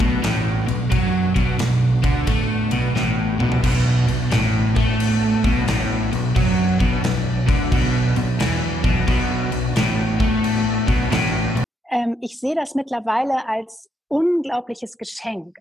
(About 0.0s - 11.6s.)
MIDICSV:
0, 0, Header, 1, 5, 480
1, 0, Start_track
1, 0, Key_signature, 2, "minor"
1, 0, Tempo, 680272
1, 645, Time_signature, 4, 2, 24, 8
1, 8214, End_track
2, 0, Start_track
2, 0, Title_t, "Tonewheel organ"
2, 0, Program_c, 0, 16
2, 0, Note_on_c, 0, 59, 71
2, 0, Note_on_c, 0, 62, 68
2, 0, Note_on_c, 0, 66, 70
2, 621, Note_off_c, 0, 59, 0
2, 622, Note_off_c, 0, 62, 0
2, 622, Note_off_c, 0, 66, 0
2, 650, Note_on_c, 0, 66, 68
2, 653, Note_on_c, 0, 62, 71
2, 654, Note_on_c, 0, 59, 75
2, 2352, Note_on_c, 0, 55, 63
2, 2369, Note_on_c, 0, 57, 65
2, 2378, Note_off_c, 0, 59, 0
2, 2386, Note_on_c, 0, 59, 65
2, 2409, Note_on_c, 0, 60, 66
2, 2418, Note_off_c, 0, 62, 0
2, 2427, Note_on_c, 0, 62, 68
2, 2450, Note_on_c, 0, 64, 64
2, 2463, Note_on_c, 0, 65, 65
2, 2488, Note_on_c, 0, 67, 64
2, 2507, Note_on_c, 0, 69, 66
2, 2532, Note_on_c, 0, 71, 65
2, 2534, Note_off_c, 0, 55, 0
2, 2543, Note_off_c, 0, 57, 0
2, 2547, Note_on_c, 0, 72, 68
2, 2549, Note_off_c, 0, 66, 0
2, 2551, Note_off_c, 0, 59, 0
2, 2553, Note_off_c, 0, 62, 0
2, 2562, Note_off_c, 0, 60, 0
2, 2562, Note_on_c, 0, 62, 68
2, 2566, Note_on_c, 0, 66, 69
2, 2569, Note_on_c, 0, 59, 74
2, 2583, Note_off_c, 0, 64, 0
2, 2590, Note_off_c, 0, 65, 0
2, 2602, Note_off_c, 0, 67, 0
2, 2612, Note_off_c, 0, 69, 0
2, 2624, Note_off_c, 0, 71, 0
2, 2632, Note_off_c, 0, 72, 0
2, 4464, Note_off_c, 0, 62, 0
2, 4467, Note_off_c, 0, 66, 0
2, 4468, Note_off_c, 0, 59, 0
2, 4490, Note_on_c, 0, 62, 74
2, 4492, Note_on_c, 0, 54, 71
2, 4493, Note_on_c, 0, 59, 69
2, 6388, Note_off_c, 0, 62, 0
2, 6389, Note_off_c, 0, 54, 0
2, 6390, Note_off_c, 0, 59, 0
2, 6406, Note_on_c, 0, 59, 70
2, 6410, Note_on_c, 0, 62, 70
2, 6414, Note_on_c, 0, 66, 77
2, 8214, Note_off_c, 0, 59, 0
2, 8214, Note_off_c, 0, 62, 0
2, 8214, Note_off_c, 0, 66, 0
2, 8214, End_track
3, 0, Start_track
3, 0, Title_t, "Overdriven electric guitar"
3, 0, Program_c, 1, 29
3, 0, Note_on_c, 1, 47, 102
3, 158, Note_off_c, 1, 47, 0
3, 161, Note_on_c, 1, 45, 110
3, 467, Note_off_c, 1, 45, 0
3, 474, Note_on_c, 1, 47, 72
3, 610, Note_off_c, 1, 47, 0
3, 641, Note_on_c, 1, 54, 101
3, 947, Note_off_c, 1, 54, 0
3, 954, Note_on_c, 1, 47, 99
3, 1115, Note_off_c, 1, 47, 0
3, 1123, Note_on_c, 1, 47, 70
3, 1375, Note_off_c, 1, 47, 0
3, 1433, Note_on_c, 1, 50, 99
3, 1597, Note_off_c, 1, 50, 0
3, 1601, Note_on_c, 1, 57, 108
3, 1907, Note_off_c, 1, 57, 0
3, 1918, Note_on_c, 1, 47, 100
3, 2080, Note_off_c, 1, 47, 0
3, 2087, Note_on_c, 1, 45, 107
3, 2390, Note_off_c, 1, 45, 0
3, 2396, Note_on_c, 1, 47, 99
3, 2555, Note_off_c, 1, 47, 0
3, 2563, Note_on_c, 1, 47, 104
3, 2868, Note_off_c, 1, 47, 0
3, 2877, Note_on_c, 1, 47, 70
3, 3011, Note_off_c, 1, 47, 0
3, 3042, Note_on_c, 1, 45, 102
3, 3348, Note_off_c, 1, 45, 0
3, 3359, Note_on_c, 1, 57, 99
3, 3830, Note_off_c, 1, 57, 0
3, 3839, Note_on_c, 1, 47, 109
3, 4001, Note_off_c, 1, 47, 0
3, 4008, Note_on_c, 1, 45, 102
3, 4311, Note_off_c, 1, 45, 0
3, 4321, Note_on_c, 1, 47, 73
3, 4453, Note_off_c, 1, 47, 0
3, 4482, Note_on_c, 1, 54, 102
3, 4788, Note_off_c, 1, 54, 0
3, 4797, Note_on_c, 1, 47, 98
3, 4960, Note_off_c, 1, 47, 0
3, 4970, Note_on_c, 1, 47, 75
3, 5218, Note_off_c, 1, 47, 0
3, 5276, Note_on_c, 1, 50, 100
3, 5439, Note_off_c, 1, 50, 0
3, 5451, Note_on_c, 1, 47, 103
3, 5752, Note_off_c, 1, 47, 0
3, 5764, Note_on_c, 1, 47, 77
3, 5895, Note_off_c, 1, 47, 0
3, 5926, Note_on_c, 1, 52, 108
3, 6230, Note_off_c, 1, 52, 0
3, 6240, Note_on_c, 1, 47, 103
3, 6397, Note_off_c, 1, 47, 0
3, 6405, Note_on_c, 1, 47, 106
3, 6709, Note_off_c, 1, 47, 0
3, 6720, Note_on_c, 1, 47, 78
3, 6853, Note_off_c, 1, 47, 0
3, 6892, Note_on_c, 1, 45, 110
3, 7192, Note_off_c, 1, 45, 0
3, 7199, Note_on_c, 1, 57, 100
3, 7669, Note_off_c, 1, 57, 0
3, 7673, Note_on_c, 1, 47, 110
3, 7836, Note_off_c, 1, 47, 0
3, 7839, Note_on_c, 1, 45, 113
3, 8146, Note_off_c, 1, 45, 0
3, 8155, Note_on_c, 1, 47, 78
3, 8214, Note_off_c, 1, 47, 0
3, 8214, End_track
4, 0, Start_track
4, 0, Title_t, "Fingered electric bass"
4, 0, Program_c, 2, 33
4, 1, Note_on_c, 2, 35, 91
4, 155, Note_off_c, 2, 35, 0
4, 167, Note_on_c, 2, 33, 98
4, 458, Note_off_c, 2, 33, 0
4, 489, Note_on_c, 2, 35, 78
4, 639, Note_off_c, 2, 35, 0
4, 648, Note_on_c, 2, 42, 94
4, 938, Note_off_c, 2, 42, 0
4, 959, Note_on_c, 2, 35, 90
4, 1114, Note_off_c, 2, 35, 0
4, 1131, Note_on_c, 2, 35, 75
4, 1420, Note_off_c, 2, 35, 0
4, 1442, Note_on_c, 2, 38, 99
4, 1595, Note_off_c, 2, 38, 0
4, 1607, Note_on_c, 2, 45, 93
4, 1898, Note_off_c, 2, 45, 0
4, 1921, Note_on_c, 2, 35, 96
4, 2075, Note_off_c, 2, 35, 0
4, 2092, Note_on_c, 2, 33, 90
4, 2380, Note_off_c, 2, 33, 0
4, 2404, Note_on_c, 2, 35, 90
4, 2557, Note_off_c, 2, 35, 0
4, 2565, Note_on_c, 2, 35, 102
4, 2857, Note_off_c, 2, 35, 0
4, 2889, Note_on_c, 2, 35, 78
4, 3040, Note_off_c, 2, 35, 0
4, 3050, Note_on_c, 2, 33, 83
4, 3340, Note_off_c, 2, 33, 0
4, 3363, Note_on_c, 2, 45, 106
4, 3813, Note_off_c, 2, 45, 0
4, 3841, Note_on_c, 2, 35, 95
4, 3995, Note_off_c, 2, 35, 0
4, 4015, Note_on_c, 2, 33, 91
4, 4302, Note_off_c, 2, 33, 0
4, 4329, Note_on_c, 2, 35, 78
4, 4479, Note_off_c, 2, 35, 0
4, 4489, Note_on_c, 2, 42, 104
4, 4779, Note_off_c, 2, 42, 0
4, 4800, Note_on_c, 2, 35, 94
4, 4954, Note_off_c, 2, 35, 0
4, 4972, Note_on_c, 2, 35, 74
4, 5260, Note_off_c, 2, 35, 0
4, 5279, Note_on_c, 2, 38, 107
4, 5434, Note_off_c, 2, 38, 0
4, 5449, Note_on_c, 2, 35, 101
4, 5739, Note_off_c, 2, 35, 0
4, 5762, Note_on_c, 2, 35, 84
4, 5915, Note_off_c, 2, 35, 0
4, 5926, Note_on_c, 2, 40, 93
4, 6217, Note_off_c, 2, 40, 0
4, 6241, Note_on_c, 2, 35, 96
4, 6395, Note_off_c, 2, 35, 0
4, 6405, Note_on_c, 2, 35, 100
4, 6696, Note_off_c, 2, 35, 0
4, 6723, Note_on_c, 2, 35, 80
4, 6876, Note_off_c, 2, 35, 0
4, 6883, Note_on_c, 2, 33, 93
4, 7175, Note_off_c, 2, 33, 0
4, 7200, Note_on_c, 2, 45, 103
4, 7651, Note_off_c, 2, 45, 0
4, 7682, Note_on_c, 2, 35, 96
4, 7835, Note_off_c, 2, 35, 0
4, 7844, Note_on_c, 2, 33, 94
4, 8136, Note_off_c, 2, 33, 0
4, 8161, Note_on_c, 2, 35, 83
4, 8214, Note_off_c, 2, 35, 0
4, 8214, End_track
5, 0, Start_track
5, 0, Title_t, "Drums"
5, 1, Note_on_c, 9, 51, 72
5, 2, Note_on_c, 9, 36, 98
5, 71, Note_off_c, 9, 51, 0
5, 73, Note_off_c, 9, 36, 0
5, 167, Note_on_c, 9, 51, 100
5, 174, Note_on_c, 9, 38, 110
5, 237, Note_off_c, 9, 51, 0
5, 244, Note_off_c, 9, 38, 0
5, 482, Note_on_c, 9, 51, 67
5, 553, Note_off_c, 9, 51, 0
5, 646, Note_on_c, 9, 51, 101
5, 648, Note_on_c, 9, 36, 103
5, 717, Note_off_c, 9, 51, 0
5, 719, Note_off_c, 9, 36, 0
5, 960, Note_on_c, 9, 36, 91
5, 961, Note_on_c, 9, 51, 69
5, 1030, Note_off_c, 9, 36, 0
5, 1031, Note_off_c, 9, 51, 0
5, 1123, Note_on_c, 9, 51, 90
5, 1130, Note_on_c, 9, 38, 103
5, 1193, Note_off_c, 9, 51, 0
5, 1200, Note_off_c, 9, 38, 0
5, 1436, Note_on_c, 9, 51, 72
5, 1439, Note_on_c, 9, 36, 104
5, 1507, Note_off_c, 9, 51, 0
5, 1510, Note_off_c, 9, 36, 0
5, 1602, Note_on_c, 9, 51, 99
5, 1605, Note_on_c, 9, 36, 101
5, 1672, Note_off_c, 9, 51, 0
5, 1675, Note_off_c, 9, 36, 0
5, 1912, Note_on_c, 9, 51, 70
5, 1983, Note_off_c, 9, 51, 0
5, 2088, Note_on_c, 9, 38, 65
5, 2158, Note_off_c, 9, 38, 0
5, 2401, Note_on_c, 9, 45, 89
5, 2471, Note_off_c, 9, 45, 0
5, 2482, Note_on_c, 9, 43, 85
5, 2552, Note_off_c, 9, 43, 0
5, 2565, Note_on_c, 9, 49, 114
5, 2565, Note_on_c, 9, 57, 77
5, 2566, Note_on_c, 9, 36, 106
5, 2636, Note_off_c, 9, 49, 0
5, 2636, Note_off_c, 9, 57, 0
5, 2637, Note_off_c, 9, 36, 0
5, 2881, Note_on_c, 9, 57, 58
5, 2951, Note_off_c, 9, 57, 0
5, 3043, Note_on_c, 9, 57, 75
5, 3050, Note_on_c, 9, 38, 109
5, 3114, Note_off_c, 9, 57, 0
5, 3121, Note_off_c, 9, 38, 0
5, 3361, Note_on_c, 9, 36, 108
5, 3362, Note_on_c, 9, 57, 59
5, 3432, Note_off_c, 9, 36, 0
5, 3432, Note_off_c, 9, 57, 0
5, 3528, Note_on_c, 9, 57, 90
5, 3599, Note_off_c, 9, 57, 0
5, 3841, Note_on_c, 9, 36, 107
5, 3841, Note_on_c, 9, 57, 59
5, 3911, Note_off_c, 9, 57, 0
5, 3912, Note_off_c, 9, 36, 0
5, 4005, Note_on_c, 9, 57, 83
5, 4012, Note_on_c, 9, 38, 107
5, 4075, Note_off_c, 9, 57, 0
5, 4082, Note_off_c, 9, 38, 0
5, 4323, Note_on_c, 9, 57, 63
5, 4394, Note_off_c, 9, 57, 0
5, 4488, Note_on_c, 9, 57, 81
5, 4489, Note_on_c, 9, 36, 104
5, 4559, Note_off_c, 9, 36, 0
5, 4559, Note_off_c, 9, 57, 0
5, 4800, Note_on_c, 9, 57, 56
5, 4801, Note_on_c, 9, 36, 95
5, 4871, Note_off_c, 9, 57, 0
5, 4872, Note_off_c, 9, 36, 0
5, 4966, Note_on_c, 9, 57, 73
5, 4973, Note_on_c, 9, 38, 101
5, 5037, Note_off_c, 9, 57, 0
5, 5044, Note_off_c, 9, 38, 0
5, 5282, Note_on_c, 9, 36, 113
5, 5285, Note_on_c, 9, 57, 66
5, 5353, Note_off_c, 9, 36, 0
5, 5355, Note_off_c, 9, 57, 0
5, 5447, Note_on_c, 9, 36, 108
5, 5448, Note_on_c, 9, 57, 85
5, 5518, Note_off_c, 9, 36, 0
5, 5518, Note_off_c, 9, 57, 0
5, 5758, Note_on_c, 9, 57, 57
5, 5829, Note_off_c, 9, 57, 0
5, 5925, Note_on_c, 9, 57, 80
5, 5932, Note_on_c, 9, 38, 118
5, 5996, Note_off_c, 9, 57, 0
5, 6003, Note_off_c, 9, 38, 0
5, 6238, Note_on_c, 9, 36, 102
5, 6238, Note_on_c, 9, 57, 58
5, 6308, Note_off_c, 9, 57, 0
5, 6309, Note_off_c, 9, 36, 0
5, 6405, Note_on_c, 9, 36, 99
5, 6405, Note_on_c, 9, 57, 78
5, 6476, Note_off_c, 9, 36, 0
5, 6476, Note_off_c, 9, 57, 0
5, 6717, Note_on_c, 9, 57, 54
5, 6787, Note_off_c, 9, 57, 0
5, 6885, Note_on_c, 9, 57, 78
5, 6892, Note_on_c, 9, 38, 110
5, 6956, Note_off_c, 9, 57, 0
5, 6963, Note_off_c, 9, 38, 0
5, 7197, Note_on_c, 9, 57, 62
5, 7198, Note_on_c, 9, 36, 101
5, 7267, Note_off_c, 9, 57, 0
5, 7268, Note_off_c, 9, 36, 0
5, 7367, Note_on_c, 9, 57, 79
5, 7437, Note_off_c, 9, 57, 0
5, 7678, Note_on_c, 9, 36, 102
5, 7678, Note_on_c, 9, 57, 64
5, 7749, Note_off_c, 9, 36, 0
5, 7749, Note_off_c, 9, 57, 0
5, 7846, Note_on_c, 9, 57, 90
5, 7854, Note_on_c, 9, 38, 113
5, 7917, Note_off_c, 9, 57, 0
5, 7924, Note_off_c, 9, 38, 0
5, 8162, Note_on_c, 9, 57, 63
5, 8214, Note_off_c, 9, 57, 0
5, 8214, End_track
0, 0, End_of_file